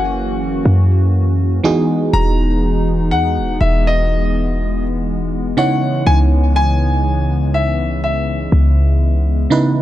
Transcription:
Already playing: F#1 E3 F#3 A#3 C#4 E4 F#4 G#4 A#4 F#5
0.66 F#2
1.63 E3 G#3 B3 D#4 F#4 G#4
2.13 E1 A#5
3.11 E2 F#5
3.38 E1
3.61 E1 E5
3.87 D#5
5.57 C#3 B3 D#4 E4 C#5 F#5
6.07 C#2 G#5
6.56 G#5
7.54 E5
8.04 E5
8.52 C#2
9.50 C#3 B3 D#4 E4 B4

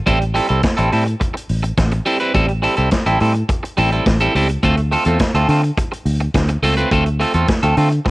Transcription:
0.06 A1 G3 C4 E4 A4, kick, closed hi-hat
0.21 muted clean electric guitar stroke, closed hi-hat
0.34 G3 C4 E4 A4, open hi-hat
0.49 C2 G3 C4 E4 A4, closed hi-hat
0.63 kick, snare, closed hi-hat
0.77 A1 G3 C4 E4 A4, closed hi-hat
0.92 A2 G3 C4 E4 A4, open hi-hat
1.06 muted clean electric guitar stroke, closed hi-hat
1.20 muted clean electric guitar stroke, kick, closed hi-hat
1.34 muted clean electric guitar stroke, closed hi-hat
1.49 A1, open hi-hat
1.63 muted clean electric guitar stroke, closed hi-hat
1.78 A1, muted clean electric guitar stroke, kick, snare, closed hi-hat
1.91 muted clean electric guitar stroke, closed hi-hat
2.06 G3 C4 E4 A4, open hi-hat
2.20 G3 C4 E4 B4, closed hi-hat
2.34 A1 G3 C4 E4 A4, kick, closed hi-hat
2.49 muted clean electric guitar stroke, closed hi-hat
2.62 G3 C4 E4 A4, open hi-hat
2.77 C2 G3 C4 E4 A4, closed hi-hat
2.91 kick, snare, closed hi-hat
3.06 A1 G3 C4 E4 A4, closed hi-hat
3.20 A2 G3 C4 E4 A4, open hi-hat
3.35 muted clean electric guitar stroke, closed hi-hat
3.49 muted clean electric guitar stroke, kick, closed hi-hat
3.63 muted clean electric guitar stroke, closed hi-hat
3.77 A1 G3 C4 E4 A4, open hi-hat
3.92 G3 C4 E4 A4, closed hi-hat
4.06 A1, muted clean electric guitar stroke, kick, snare, closed hi-hat
4.20 G3 C4 E4 A4, closed hi-hat
4.35 C#2 G3 C4 E4 A4, open hi-hat
4.49 muted clean electric guitar stroke, closed hi-hat
4.63 D2 A3 C4 F4 A4, kick, closed hi-hat
4.77 muted clean electric guitar stroke, closed hi-hat
4.92 A3 C4 F4 A4, open hi-hat
5.05 E2 A3 C4 F4 A4, closed hi-hat
5.19 muted clean electric guitar stroke, kick, snare, closed hi-hat
5.34 D2 A3 C4 F4 A4, closed hi-hat
5.48 D3 A3 C4 F4 A4, open hi-hat
5.63 muted clean electric guitar stroke, closed hi-hat
5.77 muted clean electric guitar stroke, kick, closed hi-hat
5.92 muted clean electric guitar stroke, closed hi-hat
6.05 D2, open hi-hat
6.20 muted clean electric guitar stroke, closed hi-hat
6.34 D2, muted clean electric guitar stroke, kick, snare, closed hi-hat
6.48 muted clean electric guitar stroke, closed hi-hat
6.62 C#2 A3 C4 F4 A4, open hi-hat
6.77 A3 C4 F4 B4, closed hi-hat
6.91 D2 A3 C4 F4 A4, kick, closed hi-hat
7.06 muted clean electric guitar stroke, closed hi-hat
7.20 A3 C4 F4 A4, open hi-hat
7.34 E2 A3 C4 F4 A4, closed hi-hat
7.48 muted clean electric guitar stroke, kick, snare, closed hi-hat
7.63 D2 A3 C4 F4 A4, closed hi-hat
7.77 D3 A3 C4 F4 A4, open hi-hat
7.91 muted clean electric guitar stroke, closed hi-hat
8.05 muted clean electric guitar stroke, kick, snare

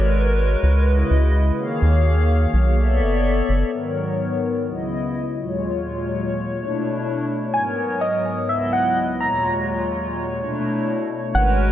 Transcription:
Already playing: G#1 G#3 F#4 A#4 B4 C#5
0.63 C#2
0.87 C#3 E4 D#5
1.11 C#2
1.58 D#3 A#3 G#4 C#5 F5
1.82 D#2
2.54 B1
2.77 B3 A4 C#5 D5 E5
3.01 F#1
3.49 F#1
3.73 G#2 D#3 F#3 B3 A#4 C#5
4.68 C#2 C#3 E4 D#5
5.39 D#2 A#2 F#3 G#3 F4 C#5
6.58 B2 A3 D4 E4
7.54 G#2 F#3 B3 A#4 C#5 G#5
8.01 D#5
8.49 C#2 B3 E4 D#5 E5
8.73 F#5
9.20 D#2 A#2 G#3 F4 C#5 A#5
10.39 B2 A3 D4 E4
11.35 G#1 G#3 C#4 F#4 A#4 B4 C#5 F#5

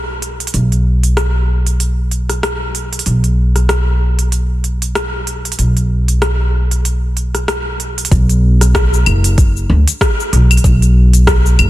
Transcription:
Already playing: B1
0.22 open hi-hat
0.40 open hi-hat
0.47 open hi-hat
0.54 B1, open hi-hat
0.72 open hi-hat
1.03 open hi-hat
1.17 cross-stick, open hi-hat
1.67 open hi-hat
1.80 open hi-hat
2.11 open hi-hat
2.30 cross-stick, open hi-hat
2.43 cross-stick, open hi-hat
2.75 open hi-hat
2.93 open hi-hat
2.99 open hi-hat
3.06 B1, open hi-hat
3.24 open hi-hat
3.56 cross-stick, open hi-hat
3.69 cross-stick, open hi-hat
4.19 open hi-hat
4.32 open hi-hat
4.64 open hi-hat
4.82 open hi-hat
4.95 cross-stick, open hi-hat
5.27 open hi-hat
5.45 open hi-hat
5.52 open hi-hat
5.59 B1, open hi-hat
5.77 open hi-hat
6.08 open hi-hat
6.22 cross-stick, open hi-hat
6.71 open hi-hat
6.85 open hi-hat
7.17 open hi-hat
7.35 cross-stick, open hi-hat
7.48 cross-stick, open hi-hat
7.80 open hi-hat
7.98 open hi-hat
8.05 open hi-hat
8.12 B1, kick, open hi-hat, cabasa
8.29 open hi-hat, cabasa
8.61 cross-stick, open hi-hat, cabasa
8.75 kick, cross-stick, open hi-hat, cabasa
8.94 cabasa
9.06 F#1, open hi-hat, claves
9.24 open hi-hat, cabasa
9.38 kick, open hi-hat, cabasa
9.57 cabasa
9.70 D2
9.88 open hi-hat, cabasa
10.01 kick, cross-stick, open hi-hat, cabasa
10.20 cabasa
10.33 B1, open hi-hat
10.51 open hi-hat, cabasa, claves
10.57 open hi-hat
10.64 B1, kick, open hi-hat, cabasa
10.82 open hi-hat, cabasa
11.13 open hi-hat, cabasa
11.27 kick, cross-stick, open hi-hat, cabasa
11.46 cabasa
11.59 F#1, open hi-hat, claves

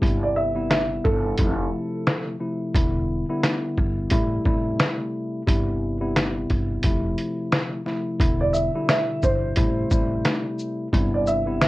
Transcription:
0.01 G1 C3 G3 B3 E4, kick, closed hi-hat
0.23 D5
0.36 E5
0.55 C3 G3 B3 E4
0.70 E5, snare, closed hi-hat
1.04 G1 A4, kick
1.37 F1 C3 F3 A3 E4, kick, closed hi-hat
2.07 snare, closed hi-hat
2.40 C3 F3 A3 E4
2.74 E1 D3 G3 B3 E4, kick, closed hi-hat
3.29 D3 G3 B3 E4
3.43 snare, closed hi-hat
3.77 G1, kick
4.10 A1 C3 G3 A3 E4, kick, closed hi-hat
4.45 A1 C3 G3 A3 E4, kick
4.79 snare, closed hi-hat
5.46 G1 C3 G3 B3 E4, kick, closed hi-hat
6.00 C3 G3 B3 E4
6.16 snare, closed hi-hat
6.50 G1, kick, closed hi-hat
6.83 F1 C3 F3 A3 E4, kick, closed hi-hat
7.18 closed hi-hat
7.52 snare, closed hi-hat
7.85 C3 F3 A3 E4, snare
8.20 E1 D3 G3 B3 E4, kick, closed hi-hat
8.41 D5
8.53 E5, shaker
8.75 B2 D3 G3 E4
8.89 E5, snare, closed hi-hat
9.23 G1 C5, kick, shaker
9.56 A1 C3 G3 A3 E4, kick, closed hi-hat
9.91 A1 C3 G3 A3 E4, kick, shaker
10.25 snare, closed hi-hat
10.59 shaker
10.92 G1 C3 G3 B3 E4, kick, closed hi-hat
11.14 D5
11.27 E5, shaker
11.46 C3 G3 B3 E4
11.61 E5, snare, closed hi-hat

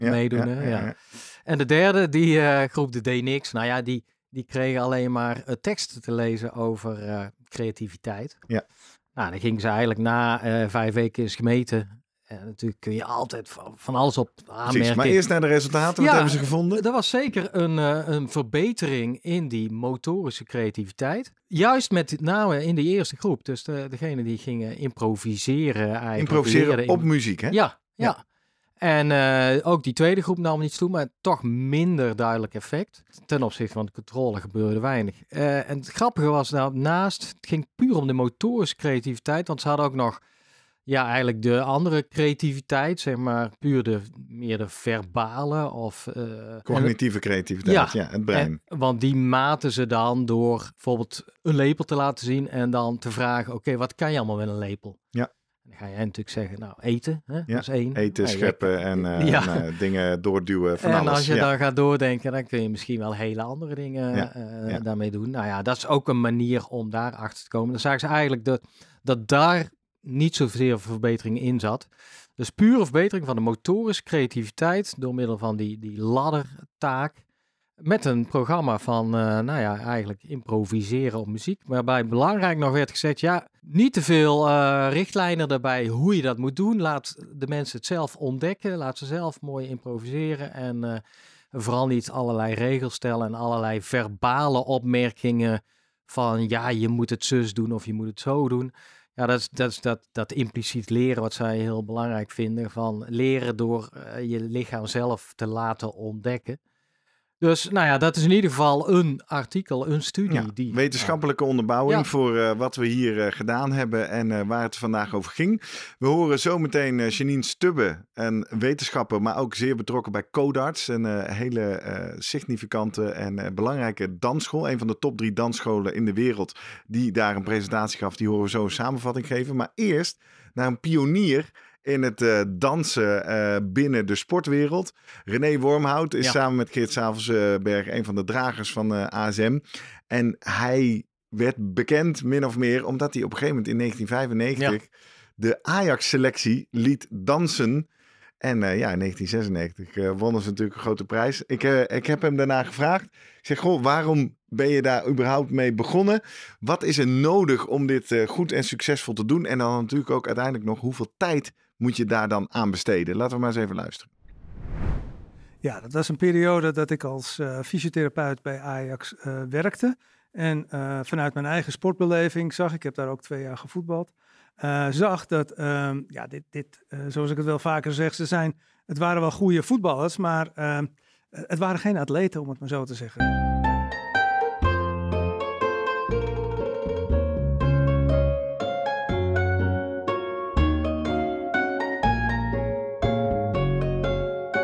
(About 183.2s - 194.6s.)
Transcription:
Already playing: C2 C4 G5
183.64 A#4 C5 E5 A5
183.92 A#5
184.15 A#4 C5 E5 G5
184.41 A#4
184.62 F2 F3 C5
185.12 F4 A4 C5 D#5
185.40 C#5
185.61 F4 A4 C5
185.86 C5
186.09 A#1 A#3 A#4
186.21 A#4
186.27 A#4
186.36 A#4
186.44 A#4
186.51 A#4
186.57 A#4 C5 C#5
186.66 A#4
186.74 A#4
186.82 F2 A#4
186.89 A#4
186.96 A#4
187.09 D#2 A#4 C5 C#5
187.37 C#2
187.60 C#2 C#4 C5
187.87 C#5
188.09 C5 C#5 D#5 F5
188.60 C5 C#5 F5
188.86 G#5
189.09 F#2 F#3 F5
189.36 F#5
189.59 C#4 F#4 A#4
190.07 F4 F#4 A#4 C#5
190.56 D#2 D#3 C#5
190.84 D#5
191.05 C#4 D#4 F#4 F5
191.54 C#4 D#4 F#4 F#5
191.80 A#5
192.03 A#1 A#3 G#5
192.29 A#5
192.52 G#4 A#4 C#5
193.02 A#2 G#4 A#4 C#5 F5
193.31 G#2
193.53 F#1 F#3 C#5
193.81 D#5
194.03 F#4 G#4 C#5 F5
194.54 F#4 G#4 C#5 F#5

